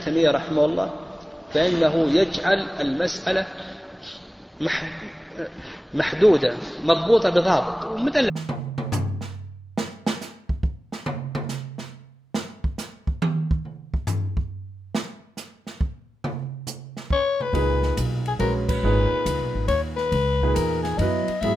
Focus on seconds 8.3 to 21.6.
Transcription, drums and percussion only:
8.35 snare soft
8.49 mid tom loud
8.78 mid tom loud
8.92 floor tom loud
8.92 hi-hat pedal medium
9.21 snare soft
9.78 snare loud
10.06 snare loud
10.21 snare soft
10.21 hi-hat pedal medium
10.49 kick medium
10.63 kick medium
10.92 snare medium
11.06 mid tom loud
11.35 mid tom loud
11.49 snare soft
11.49 hi-hat pedal medium
11.78 snare soft
12.34 snare loud
12.64 kick medium
12.78 snare medium
12.78 hi-hat pedal medium
13.07 kick medium
13.22 high tom loud
13.51 kick medium
13.65 mid tom soft
13.94 kick medium
14.07 floor tom loud
14.07 hi-hat pedal medium
14.37 kick medium
14.95 snare loud
15.37 snare soft
15.37 hi-hat pedal medium
15.67 snare soft
15.81 kick medium
16.24 mid tom loud
16.67 hi-hat pedal medium
16.67 mid tom soft
16.97 snare soft
17.10 kick medium
17.40 mid tom medium
17.55 ride medium
17.83 snare soft
17.97 hi-hat pedal medium
17.97 ride medium
18.26 ride soft
18.39 ride medium
18.69 kick medium
18.69 crash medium
19.26 hi-hat pedal medium
19.26 ride medium
19.68 ride medium
19.98 snare soft
20.12 ride medium
20.42 kick soft
20.56 hi-hat pedal medium
20.56 ride medium
20.84 snare soft
20.84 ride soft
20.99 ride medium
21.28 ride soft
21.42 ride medium

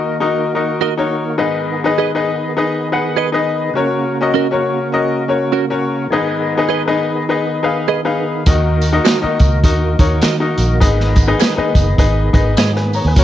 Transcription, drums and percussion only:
8.46 kick loud
8.46 closed hi-hat loud
8.46 tambourine medium
8.81 closed hi-hat medium
8.81 tambourine medium
9.05 snare loud
9.05 clap medium
9.05 closed hi-hat medium
9.05 tambourine medium
9.39 kick medium
9.39 closed hi-hat medium
9.39 tambourine medium
9.64 kick medium
9.64 closed hi-hat medium
9.64 tambourine soft
9.99 kick medium
9.99 closed hi-hat medium
9.99 tambourine soft
10.22 snare loud
10.22 clap medium
10.22 closed hi-hat medium
10.22 tambourine medium
10.58 closed hi-hat medium
10.58 tambourine medium
10.81 kick loud
10.81 closed hi-hat loud
10.81 tambourine medium
11.00 snare soft
11.16 kick medium
11.16 closed hi-hat medium
11.16 tambourine medium
11.40 snare loud
11.40 clap medium
11.40 closed hi-hat medium
11.40 tambourine medium
11.75 kick medium
11.75 closed hi-hat medium
11.75 tambourine medium
11.98 kick medium
11.98 closed hi-hat medium
11.98 tambourine soft
12.34 kick medium
12.34 closed hi-hat medium
12.57 snare loud
12.57 clap medium
12.57 closed hi-hat medium
12.57 tambourine medium
12.76 snare soft
12.93 open hi-hat medium
12.93 tambourine medium
13.16 kick loud
13.16 closed hi-hat loud
13.16 tambourine medium

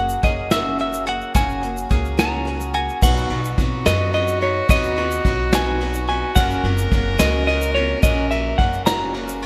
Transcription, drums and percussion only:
0.09 shaker medium
0.23 kick medium
0.23 closed hi-hat medium
0.23 shaker soft
0.51 snare loud
0.51 closed hi-hat medium
0.51 shaker medium
0.79 closed hi-hat medium
0.93 shaker medium
1.07 closed hi-hat medium
1.21 shaker soft
1.35 kick medium
1.35 closed hi-hat medium
1.35 shaker medium
1.49 shaker soft
1.63 closed hi-hat medium
1.63 shaker soft
1.77 shaker medium
1.91 kick medium
1.91 closed hi-hat medium
1.91 shaker soft
2.05 shaker soft
2.19 snare loud
2.19 closed hi-hat medium
2.19 shaker medium
2.47 closed hi-hat medium
2.61 shaker medium
2.75 closed hi-hat medium
2.75 shaker soft
2.89 shaker soft
3.02 kick loud
3.02 crash loud
3.02 shaker medium
3.17 shaker soft
3.30 ride medium
3.45 shaker medium
3.58 kick medium
3.58 ride medium
3.58 shaker soft
3.86 snare loud
3.86 ride medium
3.86 shaker medium
4.13 ride medium
4.28 shaker medium
4.41 ride medium
4.69 kick loud
4.69 ride medium
4.69 shaker medium
4.84 shaker soft
4.98 ride medium
5.11 shaker medium
5.25 kick medium
5.25 ride medium
5.25 shaker soft
5.53 snare loud
5.53 ride medium
5.53 shaker medium
5.81 ride medium
5.94 shaker medium
6.09 ride medium
6.36 kick loud
6.36 ride medium
6.36 shaker medium
6.50 shaker soft
6.64 ride medium
6.78 shaker medium
6.92 kick medium
6.92 ride medium
6.92 shaker soft
7.19 snare loud
7.19 ride medium
7.19 shaker medium
7.48 ride medium
7.62 shaker medium
7.75 ride medium
8.03 kick loud
8.03 ride medium
8.03 shaker medium
8.31 ride medium
8.31 shaker soft
8.59 kick medium
8.59 ride medium
8.73 shaker soft
8.87 snare loud
8.87 ride medium
8.87 shaker medium
9.14 ride medium
9.29 shaker medium
9.42 ride medium

